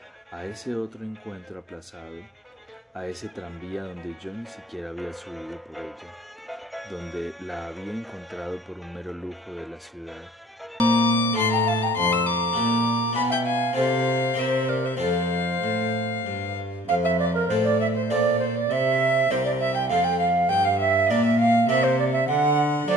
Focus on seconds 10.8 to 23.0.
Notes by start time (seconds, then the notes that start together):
Already playing: A#2 E4 C5 A#5 D6
10.80 A#2
11.33 A2 A3 F4 A4 A5
11.38 A2 C6
11.52 G5 A#5
11.67 F5 A5
11.82 G5 A#5
11.97 F2 A5 C6
12.11 C6 E6
12.25 A#5 D6
12.53 A#2 D4 F4 G4
12.58 A#2
13.13 B2 D4 F4 B4 G#5 B5
13.17 B2
13.31 E5 G5
13.45 F5 G#5
13.73 C3 C4 F4 A4 C5 F5
13.77 C3
14.34 C4 G4 A#4
14.38 C3 C5 E5
14.69 A#4 D5
14.85 C5 E5
14.97 F2 C4 F4 A4 F5
15.01 F2 C5
15.63 A2
16.26 G2
16.88 F2 F5
17.03 E5
17.19 D5
17.34 A#4
17.48 A2 C4 F4 A4 C5
17.64 D5
17.80 E5
17.95 C5
18.09 A#2 C4 F4 A4 D5
18.39 C5
18.56 D5
18.70 C3 E5
19.30 C2 C4 G4 A#4 C5
19.44 D5
19.60 E5
19.75 G5
19.89 F2 C4 F4 A4 F5
20.04 G5
20.19 F5
20.49 G2 G5
20.64 F5
20.79 E5
21.09 A#2 A#3 D4 A#4 D5
21.23 E5
21.39 F5
21.68 C3 A#3 D4 A#4 E5
21.84 C5
21.99 D5
22.12 E5
22.28 D3 F#5
22.87 F#3 A3 D4 C5 D5